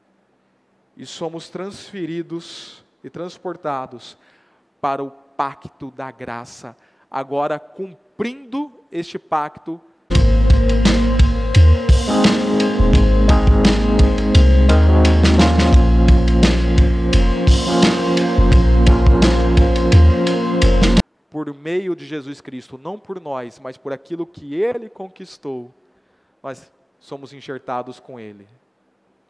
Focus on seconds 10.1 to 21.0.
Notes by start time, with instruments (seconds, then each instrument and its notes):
Already playing: ambient pad A#3 C5
10.15 808-style bass G#1, kick, ride
10.50 kick, ride
10.69 ride
10.85 snare, ride
11.19 kick, ride
11.54 808-style bass D#2, ride
11.89 kick, open hi-hat
12.08 tine electric piano G#3 C4 D#4 G#4
12.24 snare, ride
12.60 ride
12.79 808-style bass D#1
12.93 808-style bass G#1, kick, ride
13.28 tine electric piano G#3 C4 D#4 G#4, kick, ride
13.47 kick
13.64 snare, ride
13.99 kick, ride
14.18 ride
14.35 808-style bass C2, ride
14.69 808-style bass D#2, tine electric piano G#3 C4 D#4 A#4, ride
14.88 tine electric piano G#3 C4 D#4 F#4
15.05 ride
15.23 snare
15.38 tine electric piano F3 A#3 C#4 F4, snare, ride
15.58 snare
15.73 808-style bass A#1, ambient pad A#3 C5, kick, ride
16.08 kick, ride
16.28 ride
16.43 snare, ride
16.78 kick, ride
17.13 808-style bass F1, ride
17.47 kick, open hi-hat
17.66 tine electric piano F3 A#3 C#4 F4
17.82 snare, ride
18.17 ride
18.38 808-style bass F1
18.52 808-style bass A#1, kick, ride
18.86 tine electric piano F3 A#3 C#4 F4, kick, ride
19.07 kick
19.22 snare, ride
19.57 kick, ride
19.75 ride
19.92 808-style bass D#2, ride
20.27 ride
20.62 808-style bass F1, ride
20.82 snare
20.97 ride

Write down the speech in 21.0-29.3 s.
por meio de Jesus Cristo, não por nós, mas por aquilo que ele conquistou, nós somos enxertados com ele.